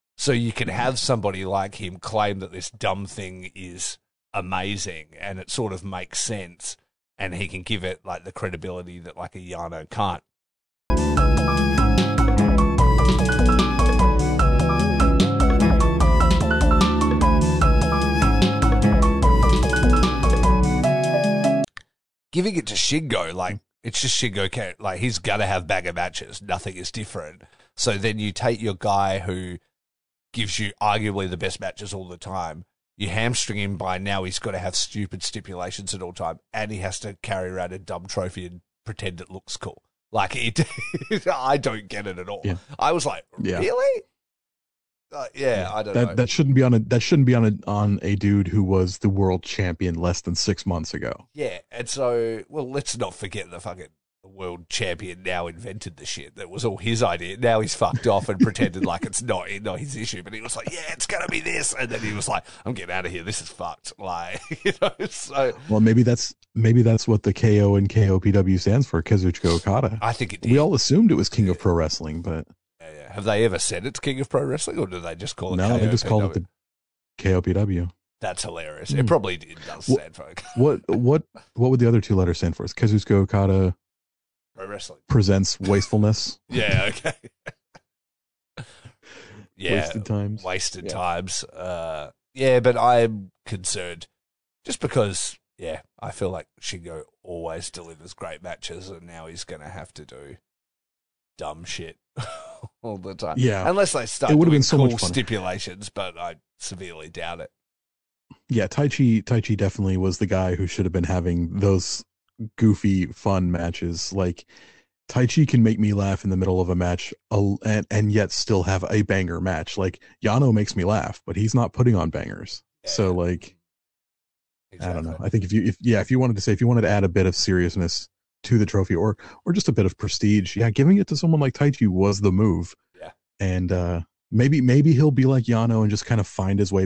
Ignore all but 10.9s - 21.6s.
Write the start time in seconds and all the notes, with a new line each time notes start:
Already playing: D2 D3 E3 A3 D4 E4 B5
10.97 E3 A5, open hi-hat
11.17 C#2 C#3 G#3 G#5 E6, kick, closed hi-hat
11.37 C#2 E3, closed hi-hat
11.48 D6
11.57 G#3, closed hi-hat
11.77 C#2 G#2 E3 C#4 E6, kick, closed hi-hat
11.98 snare, closed hi-hat
12.18 G#2 C#4 F#5 E6, kick, closed hi-hat
12.28 cross-stick
12.38 C#2 G#2 E3 G#3 G#5, closed hi-hat
12.48 C#2, kick
12.58 E3 A5 C#6, closed hi-hat
12.78 B1 B2 B3 F#4 D5 B5, kick, closed hi-hat
12.98 B1 D3 D6, kick, closed hi-hat
13.05 snare, closed hi-hat
13.12 closed hi-hat
13.18 B1 F#3 G#5, closed hi-hat
13.25 F#6, closed hi-hat
13.32 closed hi-hat
13.39 B1 B3, kick, closed hi-hat
13.46 E6, closed hi-hat
13.52 closed hi-hat
13.59 D6, snare, closed hi-hat
13.69 A1
13.79 B1 B3 C#6, kick, closed hi-hat
13.86 cross-stick, closed hi-hat
13.92 closed hi-hat
13.98 B1 F#3 B5, kick, closed hi-hat
14.19 D3 F#5, open hi-hat
14.39 C#2 C#3 G#3 E4 G#5 E6, kick, closed hi-hat
14.59 C#2 E3, closed hi-hat
14.69 D6
14.79 E2 G#3, closed hi-hat
14.90 C#2
15.00 C#2 G#2 E3 C#4 E6, kick, closed hi-hat
15.20 G#2, snare, closed hi-hat
15.39 C#2 C#4 F#5 E6, kick, closed hi-hat
15.50 cross-stick
15.60 C#2 G#2 E3 G#3 G#5, closed hi-hat
15.70 C#2, kick
15.80 E3 A5 C#6, closed hi-hat
16.00 D2 D3 A3 E4 B5 D6, kick, closed hi-hat
16.20 D2 E3 E6, kick, closed hi-hat
16.31 snare, closed hi-hat
16.40 D2 A3 A5, closed hi-hat
16.51 F#6
16.61 D2 D4, kick, closed hi-hat
16.71 E6
16.81 D6, snare, closed hi-hat
17.01 D4 C#6, closed hi-hat
17.11 cross-stick
17.21 D2 A3 G#5 B5, kick, closed hi-hat
17.41 E3 A5, open hi-hat
17.61 C#2 C#3 G#3 G#5 E6, kick, closed hi-hat
17.81 C#2 E3, closed hi-hat
17.92 D6
18.02 G#3, closed hi-hat
18.22 C#2 G#2 E3 C#4 E6, kick, closed hi-hat
18.42 snare, closed hi-hat
18.62 G#2 C#4 F#5 E6, kick, closed hi-hat
18.72 cross-stick
18.82 C#2 G#2 E3 G#3 G#5, closed hi-hat
18.92 C#2, kick
19.02 E3 A5 C#6, closed hi-hat
19.22 B1 B2 B3 F#4 D5 B5, kick, closed hi-hat
19.42 B1 D3 D6, kick, closed hi-hat
19.49 snare, closed hi-hat
19.56 closed hi-hat
19.63 B1 F#3 G#5, closed hi-hat
19.69 F#6, closed hi-hat
19.76 closed hi-hat
19.83 B1 B3, kick, closed hi-hat
19.90 E6, closed hi-hat
19.96 closed hi-hat
20.03 D6, snare, closed hi-hat
20.13 A1
20.23 B1 B3 C#6, kick, closed hi-hat
20.30 cross-stick, closed hi-hat
20.36 closed hi-hat
20.43 B1 F#3 B5, kick, closed hi-hat
20.63 D3 F#5, open hi-hat
20.83 C#3 G#3 E4 E5 G#5, closed hi-hat
21.04 E3, closed hi-hat
21.13 D5
21.24 G#3, closed hi-hat
21.44 C#4 E5, closed hi-hat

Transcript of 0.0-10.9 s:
So you can have somebody like him claim that this dumb thing is amazing and it sort of makes sense and he can give it like the credibility that like a Yano can't.